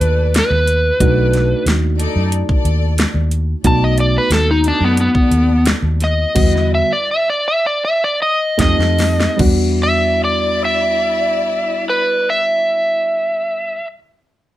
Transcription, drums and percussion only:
0.01 closed hi-hat
0.34 snare, closed hi-hat
0.67 closed hi-hat
1.00 kick, closed hi-hat
1.33 snare, closed hi-hat
1.67 snare, closed hi-hat
2.00 closed hi-hat
2.32 closed hi-hat
2.49 kick
2.65 closed hi-hat
2.98 snare, closed hi-hat
3.31 closed hi-hat
3.64 kick, closed hi-hat
3.98 closed hi-hat
4.31 snare, closed hi-hat
4.64 closed hi-hat
4.97 closed hi-hat
5.15 kick
5.32 closed hi-hat
5.66 snare, closed hi-hat
6.00 snare, closed hi-hat
6.36 kick, closed hi-hat, crash
6.55 snare
8.59 kick, snare, closed hi-hat
8.80 snare
8.99 snare, open hi-hat
9.20 snare
9.39 kick, crash

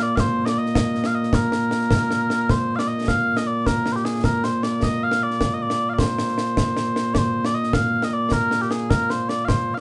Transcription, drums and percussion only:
0.17 concert bass drum, snare
0.46 snare
0.66 snare
0.75 concert bass drum, snare
0.95 snare
1.04 snare
1.23 snare
1.33 concert bass drum, snare
1.52 snare
1.71 snare
1.81 snare
1.91 concert bass drum, snare
2.11 snare
2.30 snare
2.49 concert bass drum, snare
2.79 snare
2.98 snare
3.08 concert bass drum, snare
3.37 snare
3.67 concert bass drum, snare
3.86 snare
3.96 snare
4.05 snare
4.24 concert bass drum, snare
4.44 snare
4.63 snare
4.83 concert bass drum, snare
5.11 snare
5.31 snare
5.41 concert bass drum, snare
5.70 snare
5.98 concert bass drum, snare
6.18 snare
6.28 snare
6.38 snare
6.57 concert bass drum, snare
6.77 snare
6.96 snare
7.15 concert bass drum, snare
7.45 snare
7.63 snare
7.73 concert bass drum, snare
8.02 snare
8.31 concert bass drum, snare
8.51 snare
8.62 snare
8.71 snare
8.91 concert bass drum, snare
9.10 snare
9.29 snare
9.48 concert bass drum, snare

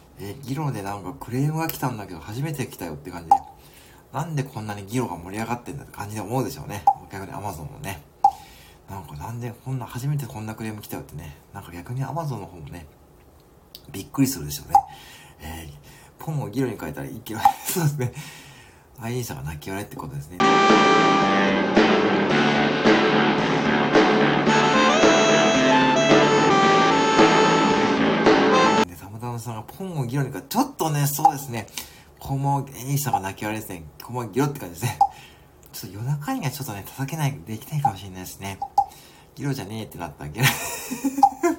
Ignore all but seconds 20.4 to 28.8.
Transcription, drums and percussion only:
20.41 kick
20.68 snare, open hi-hat
21.22 kick, open hi-hat
21.49 kick
21.75 snare, open hi-hat
22.16 kick
22.29 kick, open hi-hat
22.57 kick
22.85 snare, open hi-hat
23.38 kick, open hi-hat
23.66 kick
23.93 snare, open hi-hat
24.33 kick
24.47 kick, open hi-hat
24.74 kick
25.01 snare, open hi-hat
25.55 kick, open hi-hat
25.82 kick
26.09 snare, open hi-hat
26.49 kick
26.63 kick, open hi-hat
26.90 kick
27.17 snare, open hi-hat
27.70 kick, open hi-hat
27.97 kick
28.24 snare, open hi-hat
28.64 kick
28.78 kick, open hi-hat

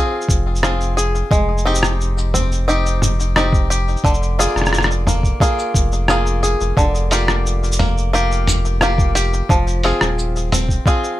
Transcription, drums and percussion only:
0.21 cabasa
0.29 kick, cabasa
0.56 cabasa
0.63 cross-stick, cabasa
0.81 cabasa
0.98 cabasa
1.15 cabasa
1.31 kick, cabasa
1.58 cabasa
1.75 cabasa
1.83 cross-stick, cabasa
2.01 cabasa
2.18 cabasa
2.34 mid tom, cabasa
2.52 cabasa
2.69 cabasa
2.86 cabasa
3.02 mid tom, cabasa
3.20 cabasa
3.36 cross-stick, cabasa
3.53 kick, cabasa
3.71 cabasa
3.88 cabasa
3.97 cabasa
4.04 kick, cabasa
4.14 cabasa
4.23 cabasa
4.40 cabasa
4.56 cross-stick, cabasa
4.62 cross-stick, cabasa
4.67 cross-stick
4.73 cross-stick, cabasa
4.79 cross-stick, cabasa
4.84 cross-stick
4.91 cabasa
5.07 mid tom, cabasa
5.23 kick, cabasa
5.40 kick, cabasa
5.59 cabasa
5.74 kick, cabasa
5.92 cabasa
6.08 cross-stick, cabasa
6.26 cabasa
6.44 cabasa
6.61 cabasa
6.77 kick, cabasa
6.95 cabasa
7.11 open hi-hat, cabasa
7.28 cross-stick, cabasa
7.46 cabasa
7.63 cabasa
7.72 cabasa
7.80 mid tom, open hi-hat
7.98 cabasa
8.15 cabasa
8.32 cabasa
8.47 mid tom, open hi-hat, cabasa
8.65 cabasa
8.81 cross-stick, cabasa
8.98 kick, cabasa
9.15 open hi-hat, cabasa
9.33 cabasa
9.49 kick, cabasa
9.67 cabasa
9.83 open hi-hat
10.01 cross-stick, cabasa
10.19 cabasa
10.36 cabasa
10.52 mid tom, open hi-hat, cabasa
10.69 kick, cabasa
10.86 kick, cabasa
11.04 cabasa

